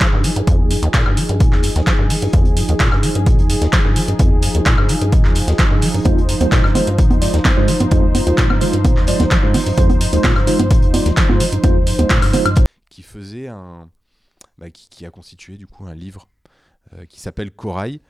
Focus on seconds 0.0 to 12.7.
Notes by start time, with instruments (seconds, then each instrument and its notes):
Already playing: analog synth pad F3 D#4 G#4
0.01 acid bass F3, kick, snare, clap, closed hi-hat
0.13 acid bass G2
0.24 acid bass F3, closed hi-hat, open hi-hat
0.36 acid bass G2, closed hi-hat
0.47 acid bass F2, kick, closed hi-hat
0.59 acid bass D#2
0.71 acid bass G2, closed hi-hat, open hi-hat
0.83 acid bass D#2, closed hi-hat
0.93 acid bass A#2, kick, snare, clap, closed hi-hat
1.06 acid bass G2, high woodblock
1.17 acid bass F3, closed hi-hat, open hi-hat
1.29 acid bass G2, closed hi-hat
1.40 acid bass A#2, kick, closed hi-hat
1.52 acid bass D#2, snare, clap
1.63 acid bass G2, closed hi-hat, open hi-hat
1.76 acid bass D#2, snare, closed hi-hat
1.87 acid bass F3, kick, snare, clap, closed hi-hat
1.99 acid bass G2
2.10 acid bass F3, open hi-hat
2.22 acid bass G2, closed hi-hat
2.33 acid bass F2, kick, closed hi-hat
2.45 acid bass D#2, closed hi-hat
2.57 acid bass G2, closed hi-hat, open hi-hat
2.68 acid bass D#2, closed hi-hat
2.79 acid bass A#2, kick, snare, clap, closed hi-hat
2.92 acid bass G2, snare, high woodblock
3.03 acid bass F3, closed hi-hat, open hi-hat
3.15 acid bass G2, closed hi-hat
3.26 acid bass A#2, kick, closed hi-hat
3.38 acid bass D#2, closed hi-hat
3.50 acid bass G2, closed hi-hat, open hi-hat
3.62 acid bass D#2, snare, closed hi-hat
3.73 acid bass F3, kick, snare, clap, closed hi-hat
3.85 acid bass G2
3.96 acid bass F3, closed hi-hat, open hi-hat
4.08 acid bass G2, closed hi-hat
4.19 acid bass F2, kick, closed hi-hat
4.32 acid bass D#2
4.42 acid bass G2, closed hi-hat, open hi-hat
4.55 acid bass D#2, closed hi-hat
4.66 acid bass A#2, kick, snare, clap, closed hi-hat
4.78 acid bass G2, high woodblock
4.89 acid bass F3, closed hi-hat, open hi-hat
5.01 acid bass G2, closed hi-hat
5.12 acid bass A#2, kick, closed hi-hat
5.25 acid bass D#2, snare, clap
5.35 acid bass G2, closed hi-hat, open hi-hat
5.47 acid bass D#2, snare, closed hi-hat
5.58 acid bass F3, kick, snare, clap, closed hi-hat
5.71 acid bass G2
5.82 acid bass F3, open hi-hat
5.94 acid bass G2, closed hi-hat
6.05 acid bass F2, tine electric piano G#3 D#4 F4 C5, analog synth pad C5, kick, closed hi-hat, high conga
6.18 acid bass D#2, closed hi-hat
6.29 acid bass G2, closed hi-hat, open hi-hat
6.40 acid bass D#2, tine electric piano G#3 D#4 F4 C5, closed hi-hat, high conga
6.52 acid bass A#2, kick, snare, clap, closed hi-hat
6.64 acid bass G2, snare, high woodblock
6.75 acid bass F3, tine electric piano G#3 D#4 F4 C5, closed hi-hat, open hi-hat, high conga
6.87 acid bass G2, closed hi-hat
6.98 acid bass A#2, kick, closed hi-hat
7.10 acid bass D#2, closed hi-hat, high conga
7.22 acid bass G2, tine electric piano G#3 D#4 F4 D5, closed hi-hat, open hi-hat
7.34 acid bass D#2, snare, closed hi-hat
7.45 acid bass F3, kick, snare, clap, closed hi-hat, high conga
7.57 acid bass G2, tine electric piano G#3 D#4 F4 C5
7.68 acid bass F3, closed hi-hat, open hi-hat
7.80 acid bass G2, closed hi-hat, high conga
7.91 acid bass F2, tine electric piano G#3 D#4 F4 C5, kick, closed hi-hat
8.04 acid bass D#2
8.15 acid bass G2, closed hi-hat, open hi-hat, high conga
8.27 acid bass D#2, tine electric piano G#3 D#4 F4 C5, closed hi-hat
8.37 acid bass A#2, kick, snare, clap, closed hi-hat
8.50 acid bass G2, high conga, high woodblock
8.61 acid bass F3, tine electric piano G#3 D#4 F4 C5, closed hi-hat, open hi-hat
8.73 acid bass G2, closed hi-hat
8.84 acid bass A#2, kick, closed hi-hat, high conga
8.97 acid bass D#2, snare, clap
9.07 acid bass G2, tine electric piano G#3 D#4 F4 D5, closed hi-hat, open hi-hat
9.20 acid bass D#2, snare, closed hi-hat, high conga
9.31 acid bass F3, kick, snare, clap, closed hi-hat
9.43 acid bass G2, tine electric piano G#3 D#4 F4 C5
9.54 acid bass F3, open hi-hat, high conga
9.66 acid bass G2, closed hi-hat
9.77 acid bass F2, tine electric piano G#3 D#4 F4 C5, kick, closed hi-hat
9.89 acid bass D#2, closed hi-hat, high conga
10.01 acid bass G2, closed hi-hat, open hi-hat
10.13 acid bass D#2, tine electric piano G#3 D#4 F4 C5, closed hi-hat
10.24 acid bass A#2, kick, snare, clap, closed hi-hat, high conga
10.36 acid bass G2, snare, high woodblock
10.47 acid bass F3, tine electric piano G#3 D#4 F4 C5, closed hi-hat, open hi-hat
10.59 acid bass G2, closed hi-hat, high conga
10.71 acid bass A#2, kick, closed hi-hat
10.82 acid bass D#2, closed hi-hat
10.94 acid bass G2, tine electric piano G#3 D#4 F4 D5, closed hi-hat, open hi-hat, high conga
11.06 acid bass D#2, snare, closed hi-hat
11.17 acid bass F3, kick, snare, clap, closed hi-hat
11.29 acid bass G2, tine electric piano G#3 D#4 F4 C5, high conga
11.40 acid bass F3, closed hi-hat, open hi-hat
11.52 acid bass G2, closed hi-hat
11.63 acid bass F2, tine electric piano G#3 D#4 F4 C5, kick, closed hi-hat, high conga
11.75 acid bass D#2
11.87 acid bass G2, closed hi-hat, open hi-hat
11.99 acid bass D#2, tine electric piano G#3 D#4 F4 C5, closed hi-hat, high conga
12.10 acid bass A#2, kick, snare, clap, closed hi-hat
12.22 acid bass G2, open hi-hat, high woodblock
12.33 acid bass F3, tine electric piano G#3 D#4 F4 C5, closed hi-hat, open hi-hat, high conga
12.45 acid bass G2, closed hi-hat, high woodblock
12.56 acid bass A#2, kick, closed hi-hat